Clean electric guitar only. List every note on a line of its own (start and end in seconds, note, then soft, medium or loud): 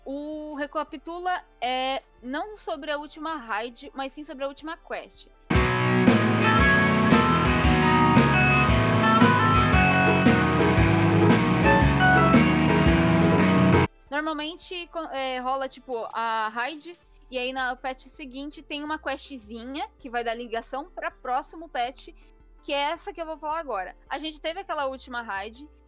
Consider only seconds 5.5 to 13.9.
6.44 6.60 A4 medium
6.60 7.11 C#5 medium
7.13 7.47 A4 medium
7.47 7.80 F#4 medium
7.82 8.33 D#4 medium
8.34 8.62 F#4 medium
9.03 9.20 A4 medium
9.21 9.38 B4 medium
9.39 9.72 A4 medium
9.73 9.90 F#4 medium
9.92 10.92 F#4 medium
11.66 11.99 A5 medium
12.00 12.17 F#5 medium
12.17 12.35 E5 medium
12.35 12.54 C#5 medium
12.54 13.86 A#4 medium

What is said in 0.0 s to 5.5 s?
O recapitula é não sobre a última raid, mas sim sobre a última quest.